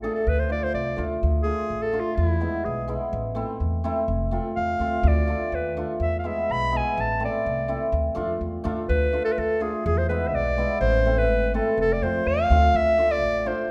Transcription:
0.02 hammered dulcimer A3 D4 G#4, clarinet A4
0.14 clarinet A4
0.27 upright bass D2, clarinet B4
0.39 clarinet C5
0.49 hammered dulcimer A3 D4 F4, clarinet D5
0.63 clarinet C5
0.74 upright bass C2, clarinet D5
0.96 upright bass D2, hammered dulcimer A3 D4 F4
1.23 upright bass D2
1.43 hammered dulcimer A3 D4 F4, clarinet G#4
1.70 upright bass A1
1.83 clarinet A4
1.92 hammered dulcimer A3 D4 F4
2.00 clarinet F4
2.15 upright bass E2, clarinet F4
2.26 clarinet E4
2.40 hammered dulcimer G#3 B3 E4
2.64 upright bass B1, clarinet G#4
2.88 hammered dulcimer G#3 B3 E4
3.13 upright bass A1
3.35 hammered dulcimer A3 C4 E4
3.60 upright bass E2
3.84 hammered dulcimer A3 C4 E4
4.08 upright bass F1
4.31 hammered dulcimer A3 C4 F4
4.56 upright bass E2, clarinet F5
4.79 upright bass D2, hammered dulcimer A3 C4 F4
5.03 upright bass D2
5.08 clarinet D5
5.27 hammered dulcimer A3 D4 F4
5.52 upright bass D#2, clarinet B4
5.77 hammered dulcimer A3 D4 F4
6.00 upright bass E2, clarinet E5
6.19 clarinet F5
6.24 hammered dulcimer G#3 B3 E4, clarinet E5
6.50 upright bass B1, clarinet B5
6.72 hammered dulcimer G#3 B3 E4
6.77 clarinet G#5
6.97 upright bass A1, clarinet A5
7.20 hammered dulcimer A3 C4 E4
7.25 clarinet D5
7.46 upright bass C2
7.68 hammered dulcimer A3 C4 E4
7.92 upright bass D2
8.15 upright bass F2, hammered dulcimer A3 D4 F4
8.41 upright bass E2
8.64 upright bass D2, hammered dulcimer A3 D4 F4
8.89 upright bass D2, clarinet B4
9.12 hammered dulcimer A3 D4 F4
9.25 clarinet A4
9.32 clarinet B4
9.38 upright bass D2, clarinet A4
9.60 hammered dulcimer A3 D4 F4, clarinet G#4
9.86 upright bass E2, clarinet G#4
9.98 clarinet C5
10.09 hammered dulcimer G#3 B3 E4, clarinet B4
10.27 clarinet E5
10.33 upright bass B1, clarinet D5
10.58 hammered dulcimer G#3 B3 E4
10.81 upright bass A1, clarinet C5
11.05 hammered dulcimer A3 C4 E4
11.18 clarinet B4
11.29 upright bass G#1
11.54 hammered dulcimer A3 C4 E4, clarinet A4
11.78 upright bass F1, clarinet A4
11.93 clarinet D5
12.02 upright bass F2, hammered dulcimer A3 C4 F4, clarinet C5
12.26 upright bass E2, clarinet F5
12.50 upright bass D2, hammered dulcimer A3 C4 F4
12.74 upright bass D2, clarinet E5
12.98 hammered dulcimer A3 D4 F4
13.11 clarinet D5
13.22 upright bass A1
13.45 hammered dulcimer A3 D4 F4, clarinet C5

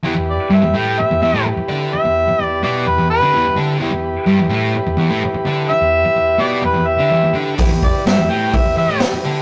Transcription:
0.03 distorted electric guitar E2 E3, transistor combo organ E4 G4 B4
0.15 distorted electric guitar E2
0.30 harmonica D5
0.50 distorted electric guitar G2 G3, harmonica E5
0.63 distorted electric guitar E2
0.74 distorted electric guitar A2 A3, harmonica G5
1.00 harmonica E5, muted distorted electric guitar stroke
1.11 distorted electric guitar E2
1.22 distorted electric guitar E2 E3, harmonica E5
1.33 distorted electric guitar A2 A3
1.45 muted distorted electric guitar stroke
1.57 muted distorted electric guitar stroke
1.68 distorted electric guitar D3 D4
1.93 harmonica E5, muted distorted electric guitar stroke
2.05 distorted electric guitar E2
2.29 muted distorted electric guitar stroke
2.40 distorted electric guitar E2, harmonica D5
2.63 distorted electric guitar B2 B3, harmonica D5
2.87 distorted electric guitar E2, harmonica B4
2.98 distorted electric guitar E2
3.10 harmonica B4
3.21 distorted electric guitar D3 D4
3.33 distorted electric guitar E2 E3
3.45 distorted electric guitar E2
3.56 distorted electric guitar D3 D4
3.79 distorted electric guitar E2 E3, transistor combo organ E4 G4
3.83 transistor combo organ B4
3.92 distorted electric guitar E2
4.26 distorted electric guitar G2 G3
4.40 distorted electric guitar E2
4.49 distorted electric guitar A2 A3
4.74 muted distorted electric guitar stroke
4.87 distorted electric guitar E2
4.97 distorted electric guitar E2 E3
5.10 distorted electric guitar A2 A3
5.23 muted distorted electric guitar stroke
5.34 muted distorted electric guitar stroke
5.45 distorted electric guitar D3 D4
5.69 harmonica E5, muted distorted electric guitar stroke
5.82 distorted electric guitar E2
6.05 muted distorted electric guitar stroke
6.16 distorted electric guitar E2
6.39 distorted electric guitar B2 B3, harmonica D5
6.63 distorted electric guitar E2, harmonica B4
6.74 distorted electric guitar E2
6.87 harmonica E5
6.99 distorted electric guitar D3 D4
7.10 distorted electric guitar E2 E3
7.24 distorted electric guitar E2
7.34 distorted electric guitar D3 D4
7.58 distorted electric guitar E2 E3, transistor combo organ E4 G4 B4, kick, open hi-hat
7.70 distorted electric guitar E2
7.83 harmonica D5, kick
8.06 distorted electric guitar G2 G3, harmonica E5, snare, open hi-hat
8.18 distorted electric guitar E2
8.29 distorted electric guitar A2 A3, harmonica G5
8.53 harmonica E5, muted distorted electric guitar stroke, kick, open hi-hat
8.65 distorted electric guitar E2
8.76 distorted electric guitar E2 E3, harmonica E5
8.87 distorted electric guitar A2 A3
9.00 muted distorted electric guitar stroke, snare, open hi-hat
9.13 muted distorted electric guitar stroke
9.24 distorted electric guitar D3 D4

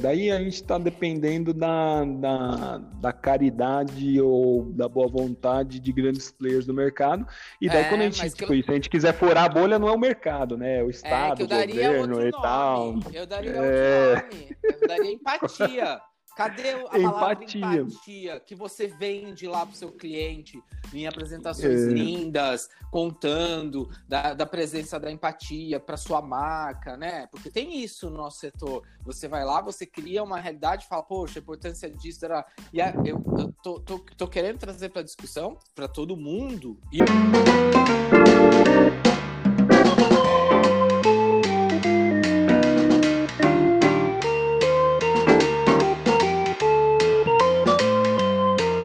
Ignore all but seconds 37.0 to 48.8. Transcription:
37.07 tonewheel organ G2, hollow-body jazz guitar A3 A4, ride
37.33 hollow-body jazz guitar A#3 A#4, snare
37.46 tonewheel organ F2, hollow-body jazz guitar B3 B4, snare, hi-hat pedal, ride
37.72 hollow-body jazz guitar C4 C5, ride
37.86 tonewheel organ D2, hollow-body jazz guitar A#3 A#4, ride
38.12 hollow-body jazz guitar F3 F4, tonewheel organ G3 A#3 D4 F4 A4
38.26 tonewheel organ A#1, snare, hi-hat pedal, ride
38.52 snare, ride
38.65 tonewheel organ C2 G3 C4 D4 D#4 A#4, ride
39.05 tonewheel organ D2, snare, hi-hat pedal, ride
39.45 tonewheel organ C2, high tom
39.58 high tom
39.69 tonewheel organ G3 C4 C#4 E4 G4, snare
39.84 tonewheel organ C#2 C#5, snare, hi-hat pedal
39.98 tonewheel organ C2 A#4, snare
40.11 tonewheel organ A#1 C5, snare
40.24 tonewheel organ F2, kick, crash
40.51 hollow-body jazz guitar F3 A3 D4 G4
40.63 tonewheel organ G2, hi-hat pedal, ride
40.90 ride
41.03 tonewheel organ A2 A4, ride
41.32 tonewheel organ A4
41.43 tonewheel organ G2 G4, hi-hat pedal, ride
41.69 tonewheel organ E4, ride
41.83 tonewheel organ G#2 F4, ride
42.11 tonewheel organ D#4
42.23 tonewheel organ F#2, hi-hat pedal, ride
42.48 hollow-body jazz guitar F3 B3 D#4, ride
42.63 tonewheel organ C#2, ride
42.76 snare
42.90 snare
43.03 tonewheel organ D2, hi-hat pedal, ride
43.15 tonewheel organ C#2
43.29 tonewheel organ B1, ride
43.39 tonewheel organ D#2 D#4, hollow-body jazz guitar D#3 G3 D4 F4, ride
43.45 tonewheel organ F4
43.55 tonewheel organ D2
43.68 tonewheel organ A#1
43.81 tonewheel organ A#1 G4, hollow-body jazz guitar D#3 G3 D4 F4, hi-hat pedal, ride
44.21 tonewheel organ D2 A#4, ride
44.61 tonewheel organ D#2 C5, hi-hat pedal, ride
45.01 tonewheel organ E2 A#4, ride
45.15 snare
45.27 hollow-body jazz guitar E3 A#3 D4 G4, tonewheel organ A4, snare
45.40 tonewheel organ D2 A#4, hi-hat pedal, ride
45.66 hollow-body jazz guitar D#3 G3 C#4 F4, snare, ride
45.80 tonewheel organ D#2 G4, ride
46.06 tonewheel organ A#4, snare, ride
46.20 tonewheel organ F2 G4, hi-hat pedal, ride
46.46 tonewheel organ F2, ride
46.60 tonewheel organ D2 A4, ride
47.00 tonewheel organ E2, hi-hat pedal, ride
47.13 tonewheel organ D2
47.26 tonewheel organ C2 A#4, kick
47.39 tonewheel organ F2 C5, ride
47.66 tonewheel organ D5, snare
47.79 tonewheel organ A2 C5, hi-hat pedal, ride
48.05 ride
48.18 tonewheel organ G2 C5, ride
48.58 tonewheel organ F2 A#4, hi-hat pedal, ride

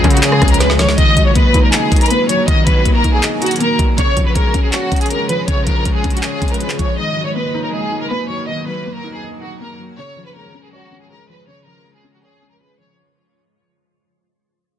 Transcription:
Already playing: felt piano C#3 F3 G#3 C#4 C#5, ambient pad C#3 F3 G#3 F4, violin section G#4
0.04 808-style bass C#3, felt piano C#4, kick, closed hi-hat
0.10 violin section F#4, closed hi-hat
0.17 closed hi-hat
0.23 violin section G#4, felt piano C#5, clap, closed hi-hat
0.32 cross-stick
0.42 808-style bass C#2, felt piano C#4, kick, cross-stick, closed hi-hat
0.48 violin section A#4, closed hi-hat
0.54 closed hi-hat
0.60 felt piano G#3, violin section B4, snare, closed hi-hat
0.70 snare
0.79 felt piano F3, violin section C#5, snare, closed hi-hat
0.89 snare
0.98 ambient pad D#3 F#3 A#3 F#4, felt piano D#3, violin section D#5, kick, closed hi-hat
1.17 felt piano F#3, kick, closed hi-hat
1.26 violin section C#5
1.35 felt piano A#3, violin section B4, kick, closed hi-hat
1.54 felt piano D#4, kick, closed hi-hat
1.64 violin section A#4
1.73 violin section G#4, felt piano D#5, clap, closed hi-hat
1.92 felt piano D#4, kick, closed hi-hat
1.96 closed hi-hat
2.01 violin section A#4, closed hi-hat
2.06 closed hi-hat
2.10 felt piano A#3, violin section B4, closed hi-hat
2.29 felt piano F#3, violin section C#5, closed hi-hat
2.48 felt piano D#3, violin section D#5, kick, closed hi-hat
2.67 felt piano F#3, violin section B4, kick, closed hi-hat
2.85 felt piano A#3, kick, closed hi-hat
2.95 violin section A#4
3.04 felt piano D#4, kick, closed hi-hat
3.13 violin section G#4
3.23 felt piano D#5, clap, closed hi-hat
3.42 felt piano D#4, violin section F#4, closed hi-hat
3.46 closed hi-hat
3.51 closed hi-hat
3.56 closed hi-hat
3.60 felt piano A#3, violin section A#4, closed hi-hat
3.79 felt piano F#3, kick, closed hi-hat
3.98 ambient pad C#3 F3 G#3 F4, felt piano C#3, violin section C#5, kick, closed hi-hat
4.16 felt piano F3, kick, closed hi-hat
4.26 violin section B4
4.35 felt piano G#3, violin section A#4, kick, closed hi-hat
4.54 felt piano C#4, kick, closed hi-hat
4.64 violin section G#4
4.73 violin section F#4, felt piano C#5, clap, closed hi-hat
4.92 felt piano C#4, kick, closed hi-hat
4.96 closed hi-hat
5.01 violin section G#4, closed hi-hat
5.06 closed hi-hat
5.10 felt piano G#3, violin section A#4, closed hi-hat
5.29 felt piano F3, violin section B4, closed hi-hat
5.48 felt piano C#3, violin section C#5, kick, closed hi-hat
5.66 felt piano F3, violin section A#4, kick, closed hi-hat
5.85 felt piano G#3, kick, closed hi-hat
5.95 violin section G#4
6.04 felt piano C#4, kick, closed hi-hat
6.10 violin section F#4, closed hi-hat
6.17 closed hi-hat
6.23 violin section G#4, felt piano C#5, clap, closed hi-hat
6.42 felt piano C#4, kick, closed hi-hat
6.48 violin section A#4, closed hi-hat
6.54 closed hi-hat
6.60 felt piano G#3, violin section B4, closed hi-hat
6.70 clap
6.79 felt piano F3, violin section C#5, kick, closed hi-hat
6.98 felt piano D#3, ambient pad D#3 F#3 A#3 F#4, violin section D#5
7.17 felt piano F#3
7.26 violin section C#5
7.35 felt piano A#3, violin section B4
7.54 felt piano D#4
7.64 violin section A#4
7.73 violin section G#4, felt piano D#5
7.92 felt piano D#4
8.01 violin section A#4
8.10 felt piano A#3, violin section B4
8.29 felt piano F#3, violin section C#5
8.48 felt piano D#3, violin section D#5
8.67 felt piano F#3, violin section B4
8.85 felt piano A#3
8.95 violin section A#4
9.04 felt piano D#4
9.13 violin section G#4
9.23 felt piano D#5
9.42 felt piano D#4, violin section F#4
9.60 felt piano A#3, violin section A#4
9.79 felt piano F#3
9.98 ambient pad C#3 F3 G#3 F4, felt piano C#3, violin section C#5
10.16 felt piano F3
10.26 violin section B4
10.35 felt piano G#3, violin section A#4
10.54 felt piano C#4
10.64 violin section G#4
10.73 violin section F#4, felt piano C#5
10.92 felt piano C#4
11.01 violin section G#4
11.10 felt piano G#3, violin section A#4
11.29 felt piano F3, violin section B4
11.48 felt piano C#3, violin section C#5
11.66 felt piano F3, violin section A#4
11.86 felt piano G#3
11.95 violin section G#4
12.04 felt piano C#4
12.13 violin section F#4
12.23 violin section G#4, felt piano C#5
12.42 felt piano C#4
12.51 violin section A#4
12.60 felt piano G#3, violin section B4
12.79 felt piano F3, violin section C#5

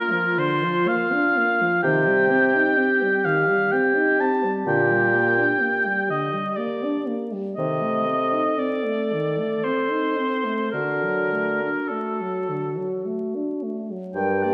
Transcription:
Already playing: french horn A#3, clarinet F4, oboe A#4
0.11 french horn F3
0.38 french horn D3, oboe C5
0.64 french horn F3
0.88 french horn A#3, oboe F5
1.13 french horn D4
1.37 french horn A#3
1.61 french horn F3
1.83 bassoon C3, french horn D#3, clarinet G4, oboe G5
2.07 french horn G3
2.30 french horn C4
2.55 french horn D#4
2.78 french horn C4
3.02 french horn G3
3.25 french horn D#3, oboe F5
3.49 french horn G3
3.72 french horn C4, oboe G5
3.96 french horn D#4
4.20 french horn C4, oboe A5
4.44 french horn G3
4.66 bassoon A#2, french horn D3, oboe G5
4.91 french horn G3
5.14 french horn A#3
5.38 french horn D4
5.61 french horn A#3
5.86 french horn G3
6.10 french horn D3, oboe D#5
6.34 french horn G3
6.56 french horn A#3, oboe D5
6.84 french horn D4
7.07 french horn A#3
7.32 french horn G3
7.56 bassoon C3, french horn D#3, clarinet A4, oboe D#5
7.82 french horn A3
8.06 french horn C4
8.33 french horn D#4
8.58 french horn C4, oboe D5
8.85 french horn A3
9.13 french horn D#3
9.39 french horn A3
9.64 french horn C4, oboe C5
9.90 french horn D#4
10.17 french horn C4
10.45 french horn A3
10.71 french horn D3, bassoon D3, clarinet F#4, oboe A#4
11.03 french horn F#3
11.33 french horn A3
11.63 french horn D4
11.88 french horn A3, oboe A4
12.21 french horn F#3
12.49 french horn D3
12.78 french horn F#3
13.05 french horn A3
13.35 french horn D4
13.63 french horn A3
13.91 french horn F#3
14.15 bassoon G2, clarinet A#4, oboe G5, flute G5
14.19 french horn G3
14.43 french horn A#3, clarinet G4, oboe D5

